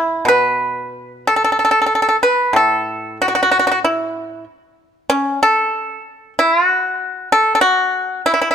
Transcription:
Already playing: A2 E4
0.25 B2 B4
1.27 A4
1.36 A4
1.44 A4
1.52 A4
1.59 A4
1.65 A4
1.71 A4
1.82 A4
1.86 A4
1.95 A4
2.02 A4
2.09 A4
2.23 B4
2.53 A2 A4
3.22 F#4
3.28 F#4
3.35 F#4
3.43 F#4
3.51 F#4
3.59 F#4
3.67 F#4
3.72 F#4
3.84 E4
5.10 C#4
5.43 A4
6.39 E4
6.66 F#4
7.32 A4
7.55 A4
7.61 F#4
8.26 E4
8.34 E4
8.42 E4
8.51 E4

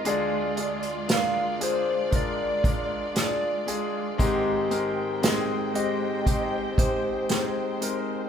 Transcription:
Already playing: G#3 F4
0.05 D2 D3 G#3 D4 F4 G#4 D5, closed hi-hat
0.56 G#3 D4 F4 G#4, closed hi-hat
0.83 closed hi-hat
1.08 G#3 D4 F4 A#4, snare, closed hi-hat
1.12 F5
1.59 G#3 D4 F4 G#4, closed hi-hat
1.63 C5
2.11 G#3 D4 F4 A#4, kick, closed hi-hat
2.16 D5
2.63 G#3 D4 F4 A#4, kick, closed hi-hat
3.14 G#3 D4 F4 G#4, snare, closed hi-hat
3.19 D5
3.66 G#3 D4 F4 G#4, closed hi-hat
4.18 G#2 D#3 G#3 C4 D#4 G4 C5 G5, kick, closed hi-hat
4.70 G#3 C4 D#4 A#4, closed hi-hat
5.22 G#3 C4 D#4 G#4, snare, closed hi-hat
5.74 G#3 C4 D#4 G4 D#5, closed hi-hat
6.25 G#3 C4 D#4 G4, kick, closed hi-hat
6.78 G#3 C4 D#4 G4 C5, kick, closed hi-hat
7.29 G#3 C4 D#4 G#4, snare, closed hi-hat
7.81 G#3 C4 D#4 A#4, closed hi-hat

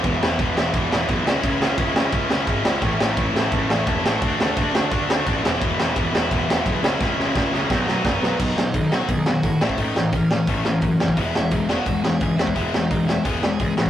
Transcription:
0.03 E1 E2 B2 E3 G#3 B3 E4, kick, crash
0.21 E1 E2 B2 E3 G#3 B3 E4, snare
0.39 E1 E2 B2 E3 G#3 B3 E4, kick, crash
0.56 E1 E2 B2 E3 G#3 B3 E4, snare
0.73 E1 E2 B2 E3 G#3 B3 E4, kick, crash
0.90 E1 E2 B2 E3 G#3 B3 E4, snare
1.08 B1 E2 B2 E3 G#3 B3 E4, kick, crash
1.25 C#2 C#3 G#3 C#4 E4, snare
1.43 C#2 C#3 G#3 C#4 E4, kick, crash
1.60 C#2 C#3 G#3 C#4 E4, snare
1.77 C#2 C#3 G#3 C#4 E4, kick, crash
1.94 C#2 C#3 G#3 C#4 E4, snare
2.12 C#2 C#3 G#3 C#4 E4, kick, crash
2.29 C#2 C#3 G#3 C#4 E4, snare
2.46 G#1 C#3 G#3 C#4 E4, kick, crash
2.64 C#2 C#3 G#3 C#4 E4, snare
2.81 A1 A2 E3 A3 C#4 E4, kick, crash
2.98 A1 A2 E3 A3 C#4 E4, snare
3.16 A1 A2 E3 A3 C#4 E4, kick, crash
3.34 A1 A2 E3 A3 C#4 E4, snare
3.52 A1 A2 E3 A3 C#4 E4, kick, crash
3.68 A1 A2 E3 A3 C#4 E4, snare
3.86 E1 A2 E3 A3 C#4 E4, kick, crash
4.03 A1 A2 E3 A3 C#4 E4, snare
4.21 D2 D3 A3 D4 F#4, kick, crash
4.38 D2 D3 A3 D4 F#4, snare
4.56 D2 D3 A3 D4 F#4, kick, crash
4.73 D2 D3 A3 D4 F#4, snare
4.90 D2 D3 A3 D4 F#4, kick, crash
5.08 D2 D3 A3 D4 F#4, snare
5.25 A1 D3 A3 D4 F#4, kick, crash
5.42 E1 E2 B2 E3 G#3 B3 E4, snare
5.61 E1 E2 B2 E3 G#3 B3 E4, kick, crash
5.79 E1 E2 B2 E3 G#3 B3 E4, snare
5.96 E1 E2 B2 E3 G#3 B3 E4, kick, crash
6.14 E1 E2 B2 E3 G#3 B3 E4, snare
6.30 E1 E2 B2 E3 G#3 B3 E4, kick, crash
6.48 E1 E2 B2 E3 G#3 B3 E4, snare
6.66 B1 E2 B2 E3 G#3 B3 E4, kick, crash
6.83 C#2 C#3 G#3 C#4 E4, snare
7.01 C#2 C#3 G#3 C#4 E4, kick, snare
7.18 C#2 C#3 G#3 C#4 E4, snare
7.35 C#2 C#3 G#3 C#4 E4, kick, snare
7.53 C#2 C#3 G#3 C#4 E4, snare
7.70 B1 B2 D#3 F#3 B3 D#4, kick, snare
7.87 B1 B2 D#3 F#3 B3 D#4, snare
8.04 F#1 B2 D#3 F#3 B3 D#4, kick, snare
8.22 B1 B2 D#3 F#3 B3 D#4 B4, snare
8.39 B1 B2 D#3 F#3 D#4 D#5, kick, crash
8.57 B1 B2 D#3, snare
8.74 B1 B2 D#3, kick, open hi-hat
8.92 B2 D#3 F#3 F#4 F#5, snare
9.08 B1 B2 D#3 G#4 G#5, kick, open hi-hat
9.26 B1 B2 D#3 F#4 F#5, snare
9.43 A2 B2 D#3, kick, open hi-hat
9.61 A1 A2 E3 A3 E4 E5, snare
9.69 kick
9.78 A1 A2 E3 A3 D#4 D#5, kick, open hi-hat
9.96 A1 A2 E3, snare
10.12 A1 A2 E3 C#4 C#5, kick, open hi-hat
10.31 A2 E3, snare
10.47 A1 A2 E3 A3, kick, open hi-hat
10.65 A1 A2 E3, snare
10.81 F#2 A2 E3, kick, open hi-hat
11.00 F#1 A2 E3 C#4 C#5, snare
11.08 kick
11.17 E1 E3 G#3 B3 E4 E5, kick, open hi-hat
11.35 E1 E3 G#3, snare
11.51 E1 E3 G#3, kick, open hi-hat
11.57 D#5
11.69 E3 G#3 B3 F#4 F#5, snare
11.86 E1 E3 G#3, kick, open hi-hat
12.02 E1 E3 G#3 G#4 G#5, snare
12.21 C#2 E3 G#3, kick, open hi-hat
12.36 E2 E3 G#3 E4 E5, snare
12.47 kick
12.55 E1 E3 G#3 B3, kick, open hi-hat
12.73 E1 E3 G#3, snare
12.81 D#4 D#5
12.91 E1 E3 G#3, kick, open hi-hat
13.06 E3 G#3 E4 E5, snare
13.24 E1 E3 G#3 B3 G#4 G#5, kick, open hi-hat
13.42 E1 E3 G#3, snare
13.59 C#2 E3 G#3, kick, open hi-hat
13.77 A1 E3 G#3, snare
13.86 kick

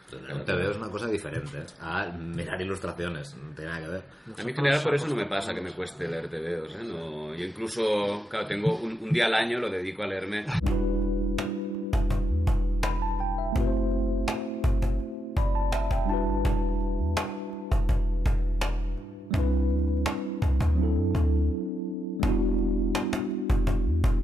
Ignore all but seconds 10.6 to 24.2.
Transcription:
10.63 E1 G3 D4, cajon bass
10.67 E4 F#4
10.71 B4
11.02 cajon slap
11.38 cajon slap
11.74 cajon slap
11.93 E1, cajon bass
12.10 cajon bass
12.29 E2
12.47 E1, cajon bass
12.83 B5, cajon slap
13.02 A5
13.19 G5, cajon slap
13.38 E5
13.52 F#1 A3 C4 E4, cajon bass
13.58 F#4 B4
13.67 C5
13.91 cajon slap
14.28 cajon slap
14.64 F#1, cajon bass
14.82 cajon bass
15.00 cajon slap
15.37 F#1 D5 B5, cajon bass
15.55 A5
15.72 E5, cajon slap
15.91 E1 E5 G5, cajon bass
16.05 G3 D4, cajon slap
16.09 E4 F#4 A5
16.13 B4
16.27 G1
16.45 E1, cajon bass
16.81 cajon slap
16.99 E2
17.17 cajon slap
17.53 cajon slap
17.72 E1, cajon bass
17.89 E1, cajon bass
18.26 E1, cajon bass
18.61 cajon slap
18.97 cajon slap
19.31 C2 G3 C4, cajon bass
19.35 D4 E4
19.39 B4
19.70 D2, cajon slap
19.79 cajon slap
19.88 cajon slap
19.97 cajon slap
20.06 cajon slap
20.42 C2, cajon bass
20.61 D2, cajon bass
20.75 F#3 C4, cajon slap
20.79 D4 E4
20.83 A4
20.97 F#2
21.15 D2, cajon bass
22.20 E1 G3 B3, cajon bass
22.24 D4 E4
22.28 F#4
22.58 cajon slap
22.95 cajon slap
23.13 cajon slap
23.31 cajon slap
23.50 E1, cajon bass
23.67 cajon bass
23.86 E2
24.04 E1, cajon bass

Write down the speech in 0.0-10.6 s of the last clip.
Un TVO es una cosa diferente a mirar ilustraciones, no tiene nada que ver. A mí en general por eso no me pasa que me cueste leer TVOs, ¿eh? No, yo incluso, claro, tengo un, un día al año lo dedico a leerme